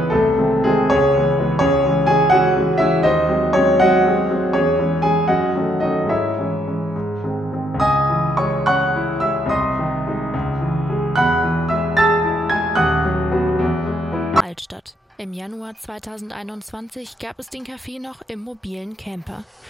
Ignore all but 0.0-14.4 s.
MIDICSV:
0, 0, Header, 1, 2, 480
1, 0, Start_track
1, 0, Key_signature, 4, "minor"
1, 0, Tempo, 514139
1, 111, Time_signature, 6, 3, 24, 8
1, 1075, Tempo, 471328
1, 2995, Tempo, 500835
1, 5395, Tempo, 564972
1, 9235, Tempo, 548446
1, 11155, Tempo, 535236
1, 13083, End_track
2, 0, Start_track
2, 0, Title_t, "Grand piano"
2, 0, Program_c, 0, 0
2, 0, Control_c, 0, 64, 127
2, 0, Note_on_c, 0, 37, 49
2, 0, Note_on_c, 0, 52, 40
2, 0, Note_on_c, 0, 56, 38
2, 0, Note_on_c, 0, 59, 58
2, 0, Note_on_c, 0, 61, 54
2, 0, Note_on_c, 0, 63, 56
2, 0, Note_on_c, 0, 64, 56
2, 0, Note_on_c, 0, 68, 51
2, 0, Note_on_c, 0, 71, 77
2, 0, Note_on_c, 0, 73, 75
2, 0, Note_on_c, 0, 75, 80
2, 93, Note_on_c, 0, 69, 77
2, 94, Note_off_c, 0, 59, 0
2, 95, Note_off_c, 0, 52, 0
2, 95, Note_off_c, 0, 56, 0
2, 104, Note_off_c, 0, 71, 0
2, 111, Note_on_c, 0, 57, 63
2, 118, Note_on_c, 0, 36, 57
2, 128, Note_off_c, 0, 63, 0
2, 128, Control_c, 0, 64, 0
2, 130, Note_off_c, 0, 37, 0
2, 131, Note_off_c, 0, 75, 0
2, 132, Note_off_c, 0, 64, 0
2, 133, Note_off_c, 0, 73, 0
2, 135, Note_off_c, 0, 68, 0
2, 137, Note_off_c, 0, 61, 0
2, 281, Control_c, 0, 64, 127
2, 350, Note_off_c, 0, 36, 0
2, 351, Note_on_c, 0, 51, 41
2, 356, Note_on_c, 0, 56, 40
2, 359, Note_on_c, 0, 60, 49
2, 573, Note_off_c, 0, 57, 0
2, 581, Note_off_c, 0, 51, 0
2, 583, Note_off_c, 0, 56, 0
2, 585, Note_off_c, 0, 60, 0
2, 597, Note_on_c, 0, 68, 79
2, 599, Note_off_c, 0, 69, 0
2, 607, Note_on_c, 0, 56, 65
2, 611, Note_on_c, 0, 51, 45
2, 616, Note_on_c, 0, 60, 51
2, 828, Note_off_c, 0, 51, 0
2, 830, Note_off_c, 0, 60, 0
2, 833, Note_off_c, 0, 56, 0
2, 838, Note_on_c, 0, 73, 92
2, 843, Note_off_c, 0, 68, 0
2, 852, Note_on_c, 0, 37, 58
2, 852, Note_on_c, 0, 61, 68
2, 857, Note_on_c, 0, 68, 66
2, 864, Control_c, 0, 64, 0
2, 1001, Control_c, 0, 64, 127
2, 1069, Note_off_c, 0, 37, 0
2, 1085, Note_on_c, 0, 52, 42
2, 1085, Note_on_c, 0, 56, 42
2, 1087, Note_on_c, 0, 59, 47
2, 1295, Note_off_c, 0, 52, 0
2, 1295, Note_off_c, 0, 56, 0
2, 1296, Note_off_c, 0, 59, 0
2, 1315, Note_on_c, 0, 52, 47
2, 1316, Note_on_c, 0, 59, 45
2, 1320, Note_on_c, 0, 56, 46
2, 1507, Note_off_c, 0, 73, 0
2, 1512, Note_off_c, 0, 61, 0
2, 1515, Note_off_c, 0, 68, 0
2, 1522, Note_on_c, 0, 73, 93
2, 1529, Note_off_c, 0, 52, 0
2, 1530, Note_off_c, 0, 59, 0
2, 1532, Note_off_c, 0, 56, 0
2, 1538, Note_on_c, 0, 61, 73
2, 1540, Note_on_c, 0, 68, 69
2, 1543, Note_on_c, 0, 37, 58
2, 1568, Control_c, 0, 64, 0
2, 1686, Control_c, 0, 64, 127
2, 1779, Note_off_c, 0, 37, 0
2, 1783, Note_off_c, 0, 61, 0
2, 1785, Note_on_c, 0, 52, 49
2, 1794, Note_on_c, 0, 56, 48
2, 1798, Note_on_c, 0, 61, 46
2, 1989, Note_off_c, 0, 68, 0
2, 2000, Note_off_c, 0, 52, 0
2, 2006, Note_on_c, 0, 80, 92
2, 2007, Note_off_c, 0, 56, 0
2, 2009, Note_off_c, 0, 61, 0
2, 2013, Note_on_c, 0, 68, 74
2, 2014, Note_off_c, 0, 73, 0
2, 2015, Note_on_c, 0, 52, 46
2, 2022, Note_on_c, 0, 56, 43
2, 2025, Note_on_c, 0, 61, 49
2, 2235, Note_off_c, 0, 52, 0
2, 2239, Note_off_c, 0, 56, 0
2, 2241, Note_off_c, 0, 61, 0
2, 2241, Note_on_c, 0, 78, 103
2, 2242, Note_off_c, 0, 68, 0
2, 2255, Note_off_c, 0, 80, 0
2, 2260, Note_on_c, 0, 52, 48
2, 2261, Note_on_c, 0, 66, 70
2, 2263, Note_on_c, 0, 56, 50
2, 2271, Note_on_c, 0, 61, 51
2, 2479, Note_off_c, 0, 52, 0
2, 2481, Note_off_c, 0, 56, 0
2, 2486, Note_off_c, 0, 61, 0
2, 2512, Note_on_c, 0, 52, 47
2, 2515, Note_on_c, 0, 61, 43
2, 2516, Note_on_c, 0, 56, 47
2, 2714, Note_off_c, 0, 66, 0
2, 2729, Note_off_c, 0, 52, 0
2, 2729, Note_on_c, 0, 76, 85
2, 2731, Note_off_c, 0, 56, 0
2, 2731, Note_off_c, 0, 61, 0
2, 2738, Note_off_c, 0, 78, 0
2, 2745, Note_on_c, 0, 64, 67
2, 2751, Note_on_c, 0, 61, 45
2, 2753, Note_on_c, 0, 52, 46
2, 2754, Note_on_c, 0, 56, 46
2, 2971, Note_off_c, 0, 61, 0
2, 2973, Note_off_c, 0, 52, 0
2, 2973, Note_off_c, 0, 56, 0
2, 2976, Note_off_c, 0, 64, 0
2, 2985, Note_off_c, 0, 76, 0
2, 2989, Note_on_c, 0, 75, 89
2, 2996, Note_on_c, 0, 63, 66
2, 2997, Note_on_c, 0, 72, 68
2, 3007, Note_on_c, 0, 39, 56
2, 3011, Control_c, 0, 64, 0
2, 3173, Control_c, 0, 64, 127
2, 3230, Note_on_c, 0, 54, 47
2, 3231, Note_off_c, 0, 39, 0
2, 3233, Note_on_c, 0, 56, 46
2, 3242, Note_on_c, 0, 60, 46
2, 3449, Note_off_c, 0, 63, 0
2, 3450, Note_off_c, 0, 72, 0
2, 3456, Note_off_c, 0, 54, 0
2, 3458, Note_off_c, 0, 56, 0
2, 3463, Note_off_c, 0, 60, 0
2, 3469, Note_on_c, 0, 73, 88
2, 3476, Note_on_c, 0, 61, 66
2, 3480, Note_off_c, 0, 75, 0
2, 3484, Note_on_c, 0, 54, 43
2, 3488, Note_on_c, 0, 56, 44
2, 3491, Note_on_c, 0, 60, 45
2, 3711, Note_off_c, 0, 54, 0
2, 3713, Note_off_c, 0, 56, 0
2, 3715, Note_off_c, 0, 60, 0
2, 3715, Note_off_c, 0, 61, 0
2, 3722, Note_on_c, 0, 78, 95
2, 3729, Note_off_c, 0, 73, 0
2, 3735, Note_on_c, 0, 66, 70
2, 3736, Note_on_c, 0, 75, 69
2, 3744, Note_on_c, 0, 54, 46
2, 3745, Note_on_c, 0, 56, 43
2, 3745, Note_on_c, 0, 60, 46
2, 3958, Note_off_c, 0, 54, 0
2, 3959, Note_off_c, 0, 56, 0
2, 3959, Note_off_c, 0, 60, 0
2, 3983, Note_on_c, 0, 54, 37
2, 3987, Note_on_c, 0, 56, 44
2, 3989, Note_on_c, 0, 60, 46
2, 4190, Note_off_c, 0, 54, 0
2, 4192, Note_off_c, 0, 56, 0
2, 4193, Note_off_c, 0, 60, 0
2, 4211, Note_on_c, 0, 56, 41
2, 4212, Note_on_c, 0, 54, 42
2, 4216, Note_on_c, 0, 60, 44
2, 4398, Note_off_c, 0, 66, 0
2, 4399, Note_off_c, 0, 75, 0
2, 4415, Note_off_c, 0, 56, 0
2, 4416, Note_off_c, 0, 54, 0
2, 4417, Note_off_c, 0, 60, 0
2, 4430, Note_off_c, 0, 78, 0
2, 4430, Note_on_c, 0, 73, 80
2, 4436, Note_on_c, 0, 61, 62
2, 4439, Note_on_c, 0, 68, 60
2, 4445, Note_on_c, 0, 40, 53
2, 4453, Control_c, 0, 64, 0
2, 4606, Control_c, 0, 64, 127
2, 4661, Note_off_c, 0, 40, 0
2, 4670, Note_off_c, 0, 61, 0
2, 4672, Note_on_c, 0, 52, 42
2, 4676, Note_on_c, 0, 56, 43
2, 4684, Note_on_c, 0, 61, 41
2, 4868, Note_off_c, 0, 68, 0
2, 4880, Note_off_c, 0, 52, 0
2, 4882, Note_off_c, 0, 56, 0
2, 4886, Note_off_c, 0, 61, 0
2, 4895, Note_off_c, 0, 73, 0
2, 4897, Note_on_c, 0, 80, 79
2, 4903, Note_on_c, 0, 68, 62
2, 4912, Note_on_c, 0, 52, 38
2, 4913, Note_on_c, 0, 61, 39
2, 4915, Note_on_c, 0, 56, 35
2, 5127, Note_off_c, 0, 52, 0
2, 5127, Note_off_c, 0, 61, 0
2, 5128, Note_off_c, 0, 56, 0
2, 5129, Note_off_c, 0, 68, 0
2, 5141, Note_on_c, 0, 78, 73
2, 5143, Note_off_c, 0, 80, 0
2, 5147, Note_on_c, 0, 75, 60
2, 5150, Note_on_c, 0, 66, 56
2, 5151, Note_on_c, 0, 42, 53
2, 5162, Control_c, 0, 64, 0
2, 5337, Control_c, 0, 64, 127
2, 5393, Note_off_c, 0, 42, 0
2, 5407, Note_on_c, 0, 51, 36
2, 5408, Note_on_c, 0, 57, 34
2, 5415, Note_on_c, 0, 61, 37
2, 5596, Note_off_c, 0, 75, 0
2, 5598, Note_off_c, 0, 66, 0
2, 5609, Note_off_c, 0, 51, 0
2, 5610, Note_off_c, 0, 57, 0
2, 5614, Note_off_c, 0, 61, 0
2, 5617, Note_on_c, 0, 75, 68
2, 5625, Note_off_c, 0, 78, 0
2, 5631, Note_on_c, 0, 63, 49
2, 5636, Note_on_c, 0, 51, 34
2, 5638, Note_on_c, 0, 57, 33
2, 5644, Note_on_c, 0, 61, 37
2, 5817, Note_on_c, 0, 44, 44
2, 5844, Note_off_c, 0, 51, 0
2, 5845, Note_off_c, 0, 57, 0
2, 5848, Note_off_c, 0, 61, 0
2, 5848, Note_off_c, 0, 63, 0
2, 5857, Note_off_c, 0, 75, 0
2, 5864, Note_on_c, 0, 76, 62
2, 5867, Note_on_c, 0, 73, 49
2, 5869, Note_on_c, 0, 64, 47
2, 5879, Control_c, 0, 64, 0
2, 6041, Control_c, 0, 64, 127
2, 6073, Note_off_c, 0, 44, 0
2, 6113, Note_on_c, 0, 52, 35
2, 6118, Note_on_c, 0, 61, 34
2, 6119, Note_on_c, 0, 56, 33
2, 6327, Note_off_c, 0, 52, 0
2, 6329, Note_off_c, 0, 61, 0
2, 6330, Note_off_c, 0, 56, 0
2, 6357, Note_on_c, 0, 56, 32
2, 6361, Note_on_c, 0, 52, 33
2, 6361, Note_on_c, 0, 61, 34
2, 6554, Note_off_c, 0, 73, 0
2, 6555, Note_off_c, 0, 64, 0
2, 6568, Note_off_c, 0, 56, 0
2, 6570, Note_off_c, 0, 52, 0
2, 6570, Note_off_c, 0, 61, 0
2, 6586, Note_off_c, 0, 76, 0
2, 6596, Note_on_c, 0, 44, 45
2, 6599, Control_c, 0, 64, 0
2, 6747, Control_c, 0, 64, 127
2, 6825, Note_off_c, 0, 44, 0
2, 6836, Note_on_c, 0, 51, 31
2, 6839, Note_on_c, 0, 56, 31
2, 6839, Note_on_c, 0, 60, 34
2, 7053, Note_off_c, 0, 51, 0
2, 7054, Note_off_c, 0, 56, 0
2, 7054, Note_off_c, 0, 60, 0
2, 7077, Note_on_c, 0, 51, 31
2, 7079, Note_on_c, 0, 56, 31
2, 7087, Note_on_c, 0, 60, 36
2, 7267, Note_on_c, 0, 37, 60
2, 7297, Note_off_c, 0, 51, 0
2, 7298, Note_off_c, 0, 56, 0
2, 7303, Note_off_c, 0, 60, 0
2, 7312, Note_on_c, 0, 87, 96
2, 7321, Note_on_c, 0, 75, 65
2, 7322, Note_on_c, 0, 80, 73
2, 7333, Control_c, 0, 64, 0
2, 7491, Control_c, 0, 64, 127
2, 7566, Note_on_c, 0, 52, 48
2, 7781, Note_off_c, 0, 75, 0
2, 7782, Note_off_c, 0, 80, 0
2, 7800, Note_on_c, 0, 85, 70
2, 7807, Note_on_c, 0, 73, 54
2, 7811, Note_off_c, 0, 87, 0
2, 7817, Note_on_c, 0, 56, 49
2, 7961, Note_off_c, 0, 52, 0
2, 8037, Note_off_c, 0, 73, 0
2, 8039, Note_off_c, 0, 85, 0
2, 8046, Note_on_c, 0, 90, 95
2, 8052, Note_on_c, 0, 85, 76
2, 8057, Note_on_c, 0, 78, 71
2, 8063, Note_on_c, 0, 61, 51
2, 8202, Note_off_c, 0, 56, 0
2, 8300, Note_on_c, 0, 64, 52
2, 8436, Note_off_c, 0, 61, 0
2, 8491, Note_off_c, 0, 85, 0
2, 8494, Note_off_c, 0, 78, 0
2, 8506, Note_on_c, 0, 88, 75
2, 8518, Note_on_c, 0, 76, 56
2, 8521, Note_off_c, 0, 90, 0
2, 8521, Note_on_c, 0, 56, 46
2, 8671, Note_off_c, 0, 64, 0
2, 8703, Note_off_c, 0, 37, 0
2, 8723, Note_on_c, 0, 36, 60
2, 8742, Note_off_c, 0, 76, 0
2, 8752, Note_off_c, 0, 88, 0
2, 8753, Note_on_c, 0, 87, 82
2, 8760, Note_off_c, 0, 56, 0
2, 8760, Note_on_c, 0, 75, 64
2, 8760, Note_on_c, 0, 84, 63
2, 8781, Control_c, 0, 64, 0
2, 8921, Control_c, 0, 64, 127
2, 9006, Note_on_c, 0, 51, 50
2, 9243, Note_on_c, 0, 56, 47
2, 9255, Note_on_c, 0, 63, 53
2, 9382, Note_off_c, 0, 51, 0
2, 9430, Note_off_c, 0, 36, 0
2, 9454, Note_off_c, 0, 56, 0
2, 9460, Note_off_c, 0, 63, 0
2, 9478, Note_on_c, 0, 37, 64
2, 9491, Control_c, 0, 64, 0
2, 9634, Control_c, 0, 64, 127
2, 9716, Note_on_c, 0, 52, 44
2, 9915, Note_off_c, 0, 84, 0
2, 9916, Note_off_c, 0, 75, 0
2, 9947, Note_off_c, 0, 87, 0
2, 9965, Note_on_c, 0, 56, 44
2, 9968, Note_on_c, 0, 68, 47
2, 10103, Note_off_c, 0, 52, 0
2, 10179, Note_off_c, 0, 37, 0
2, 10180, Note_off_c, 0, 56, 0
2, 10182, Note_off_c, 0, 68, 0
2, 10193, Note_on_c, 0, 90, 101
2, 10201, Note_on_c, 0, 28, 60
2, 10206, Note_on_c, 0, 78, 77
2, 10208, Note_on_c, 0, 83, 73
2, 10210, Note_on_c, 0, 40, 59
2, 10214, Control_c, 0, 64, 0
2, 10382, Control_c, 0, 64, 127
2, 10435, Note_on_c, 0, 52, 50
2, 10649, Note_off_c, 0, 78, 0
2, 10650, Note_off_c, 0, 83, 0
2, 10657, Note_on_c, 0, 88, 74
2, 10668, Note_on_c, 0, 76, 60
2, 10674, Note_on_c, 0, 56, 51
2, 10675, Note_off_c, 0, 90, 0
2, 10818, Note_off_c, 0, 52, 0
2, 10894, Note_off_c, 0, 76, 0
2, 10903, Note_off_c, 0, 88, 0
2, 10903, Note_on_c, 0, 93, 113
2, 10915, Note_on_c, 0, 81, 85
2, 10916, Note_on_c, 0, 88, 84
2, 10918, Note_on_c, 0, 68, 60
2, 11058, Note_off_c, 0, 56, 0
2, 11145, Note_on_c, 0, 64, 50
2, 11302, Note_off_c, 0, 68, 0
2, 11362, Note_off_c, 0, 81, 0
2, 11363, Note_off_c, 0, 88, 0
2, 11371, Note_on_c, 0, 92, 78
2, 11385, Note_on_c, 0, 80, 62
2, 11387, Note_on_c, 0, 56, 54
2, 11391, Note_off_c, 0, 93, 0
2, 11536, Note_off_c, 0, 64, 0
2, 11602, Note_off_c, 0, 28, 0
2, 11603, Note_on_c, 0, 90, 96
2, 11607, Note_off_c, 0, 40, 0
2, 11607, Note_on_c, 0, 27, 67
2, 11609, Note_on_c, 0, 87, 72
2, 11613, Note_off_c, 0, 80, 0
2, 11614, Note_on_c, 0, 39, 64
2, 11615, Note_on_c, 0, 78, 67
2, 11623, Note_off_c, 0, 92, 0
2, 11631, Note_off_c, 0, 56, 0
2, 11653, Control_c, 0, 64, 0
2, 11815, Control_c, 0, 64, 127
2, 11870, Note_on_c, 0, 54, 52
2, 12107, Note_on_c, 0, 59, 53
2, 12110, Note_on_c, 0, 66, 59
2, 12266, Note_off_c, 0, 54, 0
2, 12329, Note_off_c, 0, 27, 0
2, 12332, Note_off_c, 0, 39, 0
2, 12333, Note_off_c, 0, 59, 0
2, 12335, Note_off_c, 0, 66, 0
2, 12353, Note_on_c, 0, 40, 76
2, 12379, Control_c, 0, 64, 0
2, 12549, Control_c, 0, 64, 127
2, 12595, Note_on_c, 0, 56, 50
2, 12791, Note_off_c, 0, 87, 0
2, 12794, Note_off_c, 0, 78, 0
2, 12824, Note_off_c, 0, 90, 0
2, 12831, Note_on_c, 0, 59, 54
2, 12837, Note_on_c, 0, 64, 57
2, 12977, Note_off_c, 0, 56, 0
2, 13019, Note_on_c, 0, 43, 72
2, 13044, Note_on_c, 0, 88, 117
2, 13047, Note_off_c, 0, 59, 0
2, 13048, Note_off_c, 0, 40, 0
2, 13051, Note_off_c, 0, 64, 0
2, 13054, Note_on_c, 0, 31, 66
2, 13083, Note_off_c, 0, 31, 0
2, 13083, Note_off_c, 0, 43, 0
2, 13083, Note_off_c, 0, 88, 0
2, 13083, End_track
0, 0, End_of_file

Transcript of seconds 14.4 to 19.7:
Altstadt. Im Januar 2021 gab es den Café noch im mobilen Camper.